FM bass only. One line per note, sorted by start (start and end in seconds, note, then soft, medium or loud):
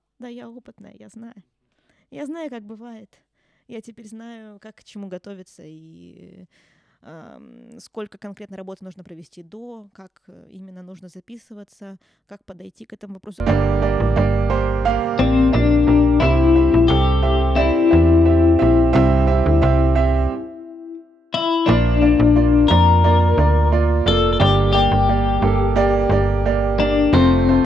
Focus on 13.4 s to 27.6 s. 13.49 13.96 G1 loud
14.00 14.16 A1 medium
14.17 14.98 G1 loud
15.19 15.51 A1 medium
15.54 15.85 A#1 loud
15.88 16.19 A#1 medium
16.22 16.69 C2 loud
16.74 16.89 A#1 medium
16.90 17.71 C2 loud
17.93 18.57 E2 medium
18.62 18.93 A#1 medium
18.95 19.42 C2 loud
19.46 19.61 D2 medium
19.63 20.27 C2 loud
21.68 22.15 A#1 loud
22.19 22.66 A#1 loud
22.71 23.34 F2 loud
23.38 24.02 D2 medium
24.06 24.37 F1 medium
24.41 24.88 G1 loud
24.91 25.39 G1 medium
25.42 26.06 G1 medium
26.09 27.08 G1 medium
27.13 27.60 F1 loud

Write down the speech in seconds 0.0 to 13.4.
Да, я опытная, я знаю. Я знаю, как бывает. Я теперь знаю, как к чему готовиться и сколько конкретно работы нужно провести до, как э, именно нужно записываться, как подойти к этому вопросу,